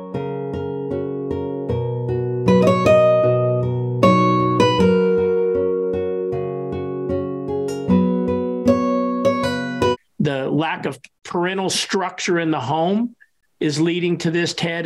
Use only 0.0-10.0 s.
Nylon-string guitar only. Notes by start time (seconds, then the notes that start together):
Already playing: F#3 C#4 F#4 A#4
0.14 C#3 A#4
0.53 A#4
0.90 C#4 F#4
1.31 A#4
1.69 B2 A#4
2.09 F#4
2.46 F#3
2.85 A#4
3.23 B2 F#4
3.63 A#4
4.02 F#3 D#4
4.40 F#4
4.78 F#3 F#4
5.18 F#4
5.55 C#4
5.93 F#4
6.32 C#3 F#4
6.72 F#4
7.09 C#4 F#4
7.48 G#4
7.68 A#4
7.88 F#3 B3 F#4 B4
8.28 B4
8.65 B3
9.43 C#3
9.81 F#4